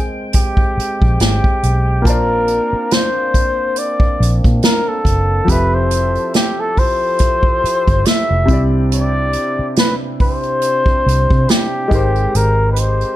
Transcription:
Already playing: upright piano G#3 D#4 A#4 C5 G5, tonewheel organ G#3 C4 G5
0.33 muted trumpet G4, kick, closed hi-hat
0.57 kick
0.77 muted fingered electric bass stroke, closed hi-hat
1.02 fingered electric bass A#1, kick
1.20 fingered electric bass G#1, muted trumpet G4, snare, closed hi-hat
1.44 kick
1.63 fingered electric bass B1, closed hi-hat
2.02 fingered electric bass A#1, upright piano A#3 F4 A5, tonewheel organ A#3 C4 D4, kick
2.06 muted trumpet A#4, upright piano C5 D5, closed hi-hat
2.48 closed hi-hat
2.73 muted fingered electric bass stroke
2.91 muted trumpet C5, snare, closed hi-hat
3.34 kick, closed hi-hat
3.76 muted trumpet D5, closed hi-hat
4.00 kick
4.20 fingered electric bass A#1, closed hi-hat
4.44 fingered electric bass A#2, kick, closed hi-hat
4.63 muted trumpet A#4, snare, closed hi-hat
4.88 muted trumpet A4
5.05 fingered electric bass F#1, kick, closed hi-hat
5.45 upright piano F3 C4 G4, tonewheel organ F3 E4 G4 A4, kick
5.49 fingered electric bass F1, upright piano A4 E5, muted trumpet B4, closed hi-hat
5.74 muted trumpet C5
5.91 closed hi-hat
6.15 closed hi-hat
6.34 muted trumpet G4, snare, closed hi-hat
6.60 muted trumpet A4
6.77 muted trumpet C5, kick, open hi-hat
7.19 kick, closed hi-hat
7.43 kick
7.64 muted fingered electric bass stroke, closed hi-hat
7.88 fingered electric bass G1, kick, closed hi-hat
8.05 muted trumpet E5, snare, closed hi-hat
8.30 fingered electric bass F1
8.45 fingered electric bass C2, upright piano C3 C4 E4, tonewheel organ C3 C4 D4, kick, closed hi-hat
8.51 upright piano G4 D5
8.92 muted trumpet D5, closed hi-hat
9.33 closed hi-hat
9.59 muted fingered electric bass stroke
9.76 muted trumpet B4, snare, closed hi-hat
10.20 muted trumpet C5, kick, open hi-hat
10.43 closed hi-hat
10.62 closed hi-hat
10.86 kick
11.06 fingered electric bass C2, closed hi-hat
11.30 fingered electric bass C3, kick
11.49 muted trumpet G4, snare, closed hi-hat
11.88 fingered electric bass G#1, upright piano G#3 D#4 G4, tonewheel organ G#3 C4 G4, kick
11.92 upright piano A#4 C5, closed hi-hat
12.16 closed hi-hat
12.35 fingered electric bass G#1, muted trumpet A#4, closed hi-hat
12.72 muted trumpet B4, closed hi-hat
12.79 muted trumpet C5
13.01 closed hi-hat

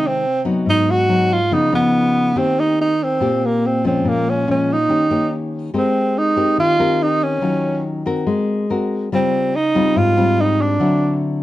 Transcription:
Already playing: nylon-string guitar C3 D#3 G#3 C4
0.07 tenor saxophone C4
0.45 nylon-string guitar F#3 B3 D#4
0.66 nylon-string guitar G#2, tenor saxophone D#4
0.90 tenor saxophone F#4
1.09 nylon-string guitar F#3 B3 D#4
1.33 tenor saxophone F4
1.51 nylon-string guitar C#3 F3 B3 D#4, tenor saxophone D#4
1.72 nylon-string guitar F3 B3 D#4, tenor saxophone B3
2.36 nylon-string guitar D#3 A#3 C4 G4, tenor saxophone C4
2.60 tenor saxophone D#4
2.81 tenor saxophone D#4
3.04 tenor saxophone C4
3.20 nylon-string guitar A#2 A#3 C4 G4
3.45 tenor saxophone A#3
3.66 tenor saxophone C4
3.84 nylon-string guitar F3 G#3 C#4, tenor saxophone C4
4.05 nylon-string guitar A#2, tenor saxophone A#3
4.30 tenor saxophone C#4
4.47 nylon-string guitar F3 G#3 C#4, tenor saxophone C#4
4.73 tenor saxophone D#4
4.89 nylon-string guitar D#3 A#3 C#4 G4
5.10 nylon-string guitar A#3 C#4 G4
5.74 nylon-string guitar G#3 C4 G4 A#4
5.78 tenor saxophone C4
6.18 tenor saxophone D#4
6.36 nylon-string guitar C4 G4 A#4
6.58 nylon-string guitar D#3, tenor saxophone F4
6.79 nylon-string guitar C4 G4 A#4
7.03 tenor saxophone D#4
7.23 tenor saxophone C#4
7.42 nylon-string guitar D#3 F#3 C#4 F4
8.06 nylon-string guitar C4 F#4 A#4
8.27 nylon-string guitar G#3
8.70 nylon-string guitar C4 F#4 A#4
9.12 nylon-string guitar C#3 G3 C4 F4, tenor saxophone C4
9.56 tenor saxophone D#4
9.75 nylon-string guitar G3 C4 F4
9.96 nylon-string guitar G#2, tenor saxophone F4
10.17 nylon-string guitar G3 C4 F4
10.41 tenor saxophone D#4
10.61 tenor saxophone D4
10.80 nylon-string guitar D3 F#3 C4 E4

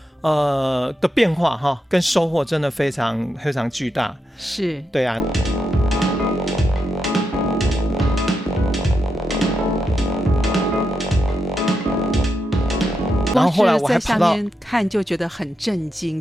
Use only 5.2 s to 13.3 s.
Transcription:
Already playing: wobble bass E1
5.34 wobble bass A1, kick, closed hi-hat
5.45 wobble bass F#1, tine electric piano A3 C#4 E4 G#4, closed hi-hat
5.73 tine electric piano A3 C#4 E4 G#4, kick
5.91 wobble bass F#1, tine electric piano A3 C#4 E4 G#4, closed hi-hat
6.02 wobble bass F#1, snare, closed hi-hat
6.19 wobble bass F#1, tine electric piano A3 C#4 E4 G#4
6.48 closed hi-hat
6.58 wobble bass F#1, kick, closed hi-hat
6.76 cross-stick
7.04 tine electric piano A3 C#4 E4 G#4, cross-stick, closed hi-hat
7.15 snare, closed hi-hat
7.32 wobble bass F#1, tine electric piano A3 C#4 E4 G#4
7.43 wobble bass F#1
7.61 wobble bass C#2, kick, closed hi-hat
7.71 wobble bass A1, closed hi-hat
7.89 wobble bass F#1
8.00 tine electric piano A3 C#4 E4 G#4, kick, snare
8.17 tine electric piano A3 C#4 E4 G#4, closed hi-hat
8.28 snare, closed hi-hat
8.46 wobble bass F#1
8.56 tine electric piano A3 C#4 E4 B4, kick
8.74 closed hi-hat
8.85 wobble bass F#1, kick, closed hi-hat
9.13 wobble bass E1
9.31 tine electric piano A3 C#4 E4 G#4, cross-stick, closed hi-hat
9.41 wobble bass E1, snare, closed hi-hat
9.59 tine electric piano A3 C#4 E4 A4
9.87 wobble bass A1, kick
9.98 wobble bass F#1, tine electric piano A3 C#4 E4 G#4, closed hi-hat
10.26 tine electric piano A3 C#4 E4 G#4, kick
10.44 wobble bass F#1, tine electric piano A3 C#4 E4 G#4, cross-stick, closed hi-hat
10.54 wobble bass F#1, snare, closed hi-hat
10.72 wobble bass F#1, tine electric piano A3 C#4 E4 G#4
11.00 closed hi-hat
11.11 wobble bass F#1, kick, closed hi-hat
11.29 cross-stick
11.57 tine electric piano A3 C#4 E4 G#4, cross-stick, closed hi-hat
11.60 cross-stick
11.62 cross-stick
11.65 cross-stick
11.68 cross-stick, snare, closed hi-hat
11.72 cross-stick
11.77 cross-stick
11.81 cross-stick
11.85 wobble bass F#1, tine electric piano A3 C#4 E4 G#4
11.96 wobble bass F#1
12.13 wobble bass C#2, kick, closed hi-hat
12.24 closed hi-hat
12.52 wobble bass E1, tine electric piano A3 C#4 E4 G#4, kick, snare
12.70 tine electric piano A3 C#4 E4 F#4, closed hi-hat
12.81 snare, closed hi-hat
12.98 wobble bass F#1, tine electric piano A3 C#4 E4 F#4
13.09 tine electric piano A3 C#4 E4 G#4, kick
13.27 tine electric piano A3 C#4 E4 G#4, closed hi-hat

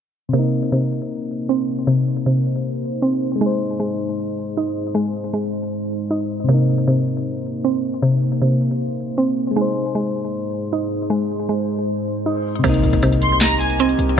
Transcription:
0.29 synth keys C3
0.33 synth pluck C3, ambient pad C3 A#3 D#4 C5, synth keys A#3
0.39 synth keys D#4
0.72 synth pluck C3
1.49 synth pluck C4
1.87 synth pluck C3
2.26 synth pluck C3
3.02 synth pluck C4
3.36 synth keys G#3
3.41 ambient pad G#2 G#3, synth pluck G#3, synth keys D#4
3.46 synth keys C5
3.80 synth pluck G#3
4.57 synth pluck D#4
4.95 synth pluck G#3
5.33 synth pluck G#3
6.11 synth pluck D#4
6.44 synth keys C3
6.49 synth pluck C3, ambient pad C3 A#3, synth keys A#3
6.54 synth keys D#4
6.87 synth pluck C3
7.64 synth pluck C4
8.02 synth pluck C3
8.41 synth pluck C3
9.18 synth pluck C4
9.51 synth keys G#3
9.56 ambient pad G#2 G#3 D#4 C5, synth pluck G#3, synth keys D#4
9.61 synth keys C5
9.95 synth pluck G#3
10.73 synth pluck D#4
11.10 synth pluck G#3
11.49 synth pluck G#3
12.26 synth pluck D#4
12.59 synth keys C3
12.64 808-style bass C2, synth pluck C3, synth keys A#3, ambient pad C4 G4 A#4 D#5, closed hi-hat, crash, impact
12.69 synth keys D#4
12.74 closed hi-hat
12.83 808-style bass C2, closed hi-hat
12.93 808-style bass C2, closed hi-hat
13.02 synth pluck C3, closed hi-hat
13.12 closed hi-hat
13.22 violin section C6, closed hi-hat
13.41 violin section A#5, snare, clap, closed hi-hat
13.51 closed hi-hat
13.60 violin section G#5, closed hi-hat
13.70 closed hi-hat
13.79 synth pluck C4, closed hi-hat
13.89 closed hi-hat
13.99 808-style bass C2, closed hi-hat

